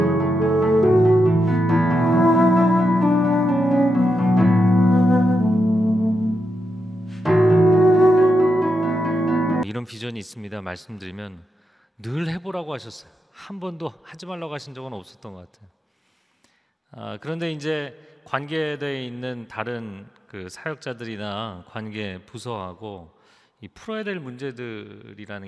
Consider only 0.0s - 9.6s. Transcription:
Already playing: F#2 C#3 E3 A3 G#4
0.00 C#4
0.20 A3
0.39 C#4 A4
0.62 A3
0.83 A2 F#4
1.05 A3
1.25 E3
1.47 B3
1.69 E2 E4
1.90 B2
2.12 F#3
2.35 B3
2.57 D4
2.79 B3
3.01 D4
3.24 B3
3.48 C#4 D4
3.71 B3
3.95 F#3 B3
4.18 B2
4.37 A2 F#3 B3 C#4 E4
4.44 B3
5.40 A3
7.25 A1 A2 F#4
7.50 E3
7.72 G#3
7.94 B3
8.17 C#4
8.39 E4
8.62 C#4 E4
8.83 B3
9.05 C#4
9.27 B3
9.49 G#3 B3

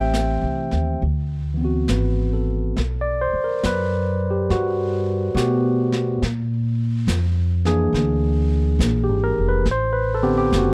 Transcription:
Already playing: A1 E3 A3 C4 G4 C5 E5 G5
0.14 snare, hi-hat pedal
0.42 C2
0.71 D#2, snare
1.02 D2, brush sweep
1.54 E3 B3
1.61 C4 F#4
1.88 G#1 B4, snare, hi-hat pedal
2.33 A4
2.77 B1, brush sweep, snare
3.01 D5
3.21 C5
3.33 muted upright bass stroke
3.44 A#4
3.63 F#2 B4, snare, hi-hat pedal
4.31 G4
4.50 G2 F#4, brush sweep, snare
5.35 B2 A3 B3 F#4 G4, snare, hi-hat pedal
5.92 snare
6.22 A#2, brush sweep, snare
7.07 F2, snare, hi-hat pedal
7.65 E3 A#3 D4 G#4, snare
7.93 D2, brush sweep, snare
8.79 A#1, snare, hi-hat pedal
9.04 G4
9.08 G#1
9.24 A#4
9.38 F1
9.49 B4
9.65 A1, brush sweep, snare
9.71 C5
9.93 B4
10.14 A4
10.23 D3 B3 C4 G4
10.37 G4
10.52 F#1, snare, hi-hat pedal
10.58 F#4

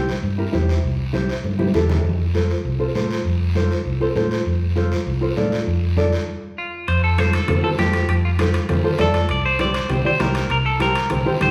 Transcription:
Already playing: C2
0.08 high conga, short guiro
0.23 G2, long guiro
0.38 E4 G4 A#4
0.52 E2 E4 G4 C5, high conga, short guiro
0.69 short guiro
0.84 C2, long guiro
1.13 E4 G4 C5, high conga, short guiro
1.29 short guiro
1.44 G2, high conga, long guiro
1.59 E4 G4 C5, high conga
1.74 E2 E4 G4 A4, low conga, short guiro
1.89 low conga, short guiro
2.05 F2, long guiro
2.34 F4 A4 C5, high conga, short guiro
2.50 short guiro
2.65 C2, long guiro
2.79 F4 A4 C5
2.94 A2 F4 A4 C5, high conga, short guiro
3.11 short guiro
3.25 F2, long guiro
3.55 F4 A4 C5, high conga, short guiro
3.71 short guiro
3.85 C2, long guiro
4.00 F4 A4 C5
4.15 A2 F4 A4 C5, high conga, short guiro
4.31 short guiro
4.46 F2, long guiro
4.76 F4 A4 C5, high conga, short guiro
4.92 high conga, short guiro
5.06 C2, long guiro
5.21 F4 A4 C5
5.36 A2 F4 A4 D5, high conga, short guiro
5.52 short guiro
5.67 F2, long guiro
5.96 F4 A4 D5, high conga, short guiro
6.12 short guiro
6.58 F4
6.88 F2 C5, high timbale, long guiro
7.04 A4
7.18 F4 A4 C5, high conga, high timbale, short guiro
7.33 A4, high conga, high timbale, short guiro
7.48 F2 F4 A4 C5, low conga, high timbale, long guiro
7.63 F4 A4 C5
7.78 F2 F4 G4 A4 C5, high conga, high timbale, low timbale, short guiro
7.93 high timbale, short guiro
8.09 F2 G4, high timbale, long guiro
8.25 F4
8.39 F4 G4 A4 C5, high conga, high timbale, short guiro
8.54 high timbale, short guiro
8.69 F2 F4 A4 C5, low conga, high timbale, long guiro
8.83 F4 A4 C5
8.98 F2 F4 A4 D5, high conga, high timbale, low timbale, short guiro
9.14 high timbale, short guiro
9.29 C2 D5, high timbale, long guiro
9.46 C5
9.59 E4 G4 C5 D5, high conga, high timbale, short guiro
9.74 C5, high timbale, short guiro
9.89 C2 E4 G4 C5, low conga, high timbale, long guiro
10.04 E4 G4 C5 D5
10.20 C2 E4 G4 A#4 C5, high conga, high timbale, low timbale, short guiro
10.35 high timbale, short guiro
10.50 C2 A#4, high timbale, long guiro
10.66 A4
10.79 E4 G4 A#4 C5, high conga, high timbale, short guiro
10.95 high timbale, short guiro
11.10 C2 E4 G4 C5, low conga, high timbale, long guiro
11.25 E4 G4 C5
11.40 C2 E4 G4 C5, high conga, low conga, high timbale, short guiro

